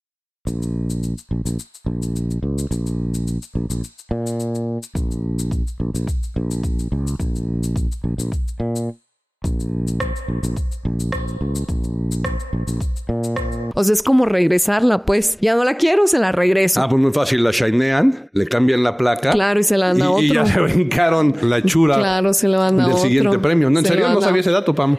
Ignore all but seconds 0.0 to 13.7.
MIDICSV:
0, 0, Header, 1, 3, 480
1, 0, Start_track
1, 0, Key_signature, -5, "minor"
1, 0, Tempo, 560748
1, 402, Time_signature, 4, 2, 24, 8
1, 11737, End_track
2, 0, Start_track
2, 0, Title_t, "Fretless electric bass"
2, 0, Program_c, 0, 35
2, 401, Note_on_c, 0, 34, 84
2, 965, Note_off_c, 0, 34, 0
2, 1120, Note_on_c, 0, 34, 71
2, 1221, Note_off_c, 0, 34, 0
2, 1245, Note_on_c, 0, 34, 68
2, 1336, Note_off_c, 0, 34, 0
2, 1595, Note_on_c, 0, 34, 85
2, 2040, Note_off_c, 0, 34, 0
2, 2076, Note_on_c, 0, 37, 80
2, 2271, Note_off_c, 0, 37, 0
2, 2318, Note_on_c, 0, 34, 79
2, 2883, Note_off_c, 0, 34, 0
2, 3041, Note_on_c, 0, 34, 71
2, 3141, Note_off_c, 0, 34, 0
2, 3167, Note_on_c, 0, 34, 67
2, 3257, Note_off_c, 0, 34, 0
2, 3518, Note_on_c, 0, 46, 93
2, 4083, Note_off_c, 0, 46, 0
2, 4239, Note_on_c, 0, 34, 85
2, 4804, Note_off_c, 0, 34, 0
2, 4963, Note_on_c, 0, 34, 75
2, 5062, Note_off_c, 0, 34, 0
2, 5088, Note_on_c, 0, 34, 69
2, 5178, Note_off_c, 0, 34, 0
2, 5446, Note_on_c, 0, 34, 95
2, 5885, Note_off_c, 0, 34, 0
2, 5922, Note_on_c, 0, 37, 82
2, 6113, Note_off_c, 0, 37, 0
2, 6159, Note_on_c, 0, 34, 91
2, 6724, Note_off_c, 0, 34, 0
2, 6880, Note_on_c, 0, 34, 72
2, 6980, Note_off_c, 0, 34, 0
2, 7004, Note_on_c, 0, 34, 75
2, 7096, Note_off_c, 0, 34, 0
2, 7359, Note_on_c, 0, 46, 93
2, 7601, Note_off_c, 0, 46, 0
2, 8081, Note_on_c, 0, 34, 86
2, 8645, Note_off_c, 0, 34, 0
2, 8802, Note_on_c, 0, 34, 70
2, 8901, Note_off_c, 0, 34, 0
2, 8929, Note_on_c, 0, 34, 74
2, 9018, Note_off_c, 0, 34, 0
2, 9288, Note_on_c, 0, 34, 94
2, 9726, Note_off_c, 0, 34, 0
2, 9765, Note_on_c, 0, 37, 85
2, 9955, Note_off_c, 0, 37, 0
2, 10003, Note_on_c, 0, 34, 89
2, 10566, Note_off_c, 0, 34, 0
2, 10724, Note_on_c, 0, 34, 76
2, 10822, Note_off_c, 0, 34, 0
2, 10849, Note_on_c, 0, 34, 75
2, 10938, Note_off_c, 0, 34, 0
2, 11204, Note_on_c, 0, 46, 96
2, 11737, Note_off_c, 0, 46, 0
2, 11737, End_track
3, 0, Start_track
3, 0, Title_t, "Drums"
3, 407, Note_on_c, 9, 69, 48
3, 493, Note_off_c, 9, 69, 0
3, 535, Note_on_c, 9, 69, 29
3, 621, Note_off_c, 9, 69, 0
3, 771, Note_on_c, 9, 69, 58
3, 857, Note_off_c, 9, 69, 0
3, 884, Note_on_c, 9, 69, 44
3, 970, Note_off_c, 9, 69, 0
3, 1009, Note_on_c, 9, 69, 30
3, 1095, Note_off_c, 9, 69, 0
3, 1252, Note_on_c, 9, 69, 64
3, 1337, Note_off_c, 9, 69, 0
3, 1364, Note_on_c, 9, 69, 52
3, 1450, Note_off_c, 9, 69, 0
3, 1492, Note_on_c, 9, 69, 28
3, 1578, Note_off_c, 9, 69, 0
3, 1733, Note_on_c, 9, 69, 55
3, 1818, Note_off_c, 9, 69, 0
3, 1850, Note_on_c, 9, 69, 46
3, 1935, Note_off_c, 9, 69, 0
3, 1974, Note_on_c, 9, 69, 29
3, 2060, Note_off_c, 9, 69, 0
3, 2212, Note_on_c, 9, 69, 58
3, 2298, Note_off_c, 9, 69, 0
3, 2327, Note_on_c, 9, 69, 50
3, 2413, Note_off_c, 9, 69, 0
3, 2452, Note_on_c, 9, 69, 30
3, 2538, Note_off_c, 9, 69, 0
3, 2692, Note_on_c, 9, 69, 61
3, 2777, Note_off_c, 9, 69, 0
3, 2804, Note_on_c, 9, 69, 48
3, 2889, Note_off_c, 9, 69, 0
3, 2930, Note_on_c, 9, 69, 30
3, 3016, Note_off_c, 9, 69, 0
3, 3172, Note_on_c, 9, 69, 65
3, 3257, Note_off_c, 9, 69, 0
3, 3288, Note_on_c, 9, 69, 52
3, 3373, Note_off_c, 9, 69, 0
3, 3411, Note_on_c, 9, 69, 30
3, 3497, Note_off_c, 9, 69, 0
3, 3653, Note_on_c, 9, 69, 64
3, 3738, Note_off_c, 9, 69, 0
3, 3766, Note_on_c, 9, 69, 52
3, 3852, Note_off_c, 9, 69, 0
3, 3894, Note_on_c, 9, 69, 30
3, 3980, Note_off_c, 9, 69, 0
3, 4134, Note_on_c, 9, 69, 63
3, 4220, Note_off_c, 9, 69, 0
3, 4239, Note_on_c, 9, 36, 101
3, 4249, Note_on_c, 9, 69, 53
3, 4324, Note_off_c, 9, 36, 0
3, 4335, Note_off_c, 9, 69, 0
3, 4376, Note_on_c, 9, 69, 32
3, 4461, Note_off_c, 9, 69, 0
3, 4614, Note_on_c, 9, 69, 64
3, 4700, Note_off_c, 9, 69, 0
3, 4719, Note_on_c, 9, 36, 97
3, 4727, Note_on_c, 9, 69, 48
3, 4804, Note_off_c, 9, 36, 0
3, 4812, Note_off_c, 9, 69, 0
3, 4855, Note_on_c, 9, 69, 31
3, 4941, Note_off_c, 9, 69, 0
3, 5096, Note_on_c, 9, 69, 62
3, 5181, Note_off_c, 9, 69, 0
3, 5199, Note_on_c, 9, 36, 103
3, 5208, Note_on_c, 9, 69, 54
3, 5285, Note_off_c, 9, 36, 0
3, 5294, Note_off_c, 9, 69, 0
3, 5333, Note_on_c, 9, 69, 33
3, 5418, Note_off_c, 9, 69, 0
3, 5573, Note_on_c, 9, 69, 58
3, 5659, Note_off_c, 9, 69, 0
3, 5679, Note_on_c, 9, 36, 96
3, 5685, Note_on_c, 9, 69, 49
3, 5765, Note_off_c, 9, 36, 0
3, 5771, Note_off_c, 9, 69, 0
3, 5813, Note_on_c, 9, 69, 32
3, 5898, Note_off_c, 9, 69, 0
3, 6055, Note_on_c, 9, 69, 64
3, 6141, Note_off_c, 9, 69, 0
3, 6159, Note_on_c, 9, 36, 93
3, 6165, Note_on_c, 9, 69, 52
3, 6245, Note_off_c, 9, 36, 0
3, 6251, Note_off_c, 9, 69, 0
3, 6296, Note_on_c, 9, 69, 31
3, 6382, Note_off_c, 9, 69, 0
3, 6535, Note_on_c, 9, 69, 67
3, 6621, Note_off_c, 9, 69, 0
3, 6640, Note_on_c, 9, 36, 100
3, 6650, Note_on_c, 9, 69, 50
3, 6726, Note_off_c, 9, 36, 0
3, 6735, Note_off_c, 9, 69, 0
3, 6778, Note_on_c, 9, 69, 31
3, 6864, Note_off_c, 9, 69, 0
3, 7015, Note_on_c, 9, 69, 65
3, 7101, Note_off_c, 9, 69, 0
3, 7120, Note_on_c, 9, 36, 99
3, 7130, Note_on_c, 9, 69, 55
3, 7206, Note_off_c, 9, 36, 0
3, 7216, Note_off_c, 9, 69, 0
3, 7257, Note_on_c, 9, 69, 32
3, 7343, Note_off_c, 9, 69, 0
3, 7498, Note_on_c, 9, 69, 62
3, 7583, Note_off_c, 9, 69, 0
3, 8081, Note_on_c, 9, 36, 94
3, 8090, Note_on_c, 9, 69, 49
3, 8167, Note_off_c, 9, 36, 0
3, 8176, Note_off_c, 9, 69, 0
3, 8217, Note_on_c, 9, 69, 33
3, 8302, Note_off_c, 9, 69, 0
3, 8454, Note_on_c, 9, 69, 62
3, 8540, Note_off_c, 9, 69, 0
3, 8562, Note_on_c, 9, 36, 91
3, 8562, Note_on_c, 9, 37, 90
3, 8569, Note_on_c, 9, 69, 50
3, 8648, Note_off_c, 9, 36, 0
3, 8648, Note_off_c, 9, 37, 0
3, 8655, Note_off_c, 9, 69, 0
3, 8697, Note_on_c, 9, 69, 31
3, 8783, Note_off_c, 9, 69, 0
3, 8935, Note_on_c, 9, 69, 67
3, 9021, Note_off_c, 9, 69, 0
3, 9043, Note_on_c, 9, 36, 95
3, 9048, Note_on_c, 9, 69, 51
3, 9129, Note_off_c, 9, 36, 0
3, 9133, Note_off_c, 9, 69, 0
3, 9174, Note_on_c, 9, 69, 29
3, 9259, Note_off_c, 9, 69, 0
3, 9415, Note_on_c, 9, 69, 60
3, 9501, Note_off_c, 9, 69, 0
3, 9522, Note_on_c, 9, 37, 96
3, 9524, Note_on_c, 9, 36, 92
3, 9529, Note_on_c, 9, 69, 51
3, 9607, Note_off_c, 9, 37, 0
3, 9609, Note_off_c, 9, 36, 0
3, 9614, Note_off_c, 9, 69, 0
3, 9655, Note_on_c, 9, 69, 31
3, 9740, Note_off_c, 9, 69, 0
3, 9891, Note_on_c, 9, 69, 65
3, 9977, Note_off_c, 9, 69, 0
3, 10003, Note_on_c, 9, 36, 101
3, 10006, Note_on_c, 9, 69, 54
3, 10088, Note_off_c, 9, 36, 0
3, 10092, Note_off_c, 9, 69, 0
3, 10133, Note_on_c, 9, 69, 32
3, 10218, Note_off_c, 9, 69, 0
3, 10372, Note_on_c, 9, 69, 68
3, 10458, Note_off_c, 9, 69, 0
3, 10481, Note_on_c, 9, 36, 92
3, 10481, Note_on_c, 9, 37, 90
3, 10488, Note_on_c, 9, 69, 53
3, 10567, Note_off_c, 9, 36, 0
3, 10567, Note_off_c, 9, 37, 0
3, 10574, Note_off_c, 9, 69, 0
3, 10613, Note_on_c, 9, 69, 32
3, 10699, Note_off_c, 9, 69, 0
3, 10853, Note_on_c, 9, 69, 67
3, 10938, Note_off_c, 9, 69, 0
3, 10961, Note_on_c, 9, 36, 100
3, 10968, Note_on_c, 9, 69, 55
3, 11046, Note_off_c, 9, 36, 0
3, 11054, Note_off_c, 9, 69, 0
3, 11096, Note_on_c, 9, 69, 33
3, 11182, Note_off_c, 9, 69, 0
3, 11333, Note_on_c, 9, 69, 65
3, 11419, Note_off_c, 9, 69, 0
3, 11439, Note_on_c, 9, 37, 102
3, 11441, Note_on_c, 9, 36, 96
3, 11446, Note_on_c, 9, 69, 51
3, 11525, Note_off_c, 9, 37, 0
3, 11526, Note_off_c, 9, 36, 0
3, 11532, Note_off_c, 9, 69, 0
3, 11572, Note_on_c, 9, 69, 35
3, 11658, Note_off_c, 9, 69, 0
3, 11737, End_track
0, 0, End_of_file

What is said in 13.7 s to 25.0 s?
O sea, es como regresarla, pues. Ya no la quiero, se la regreso. Ah, pues muy fácil. La shinean, le cambian la placa. Claro, y se la dan a otro. Y ya se brincaron la chura. Claro, se la van a del siguiente premio. No, en serio, no sabía ese dato, Pam.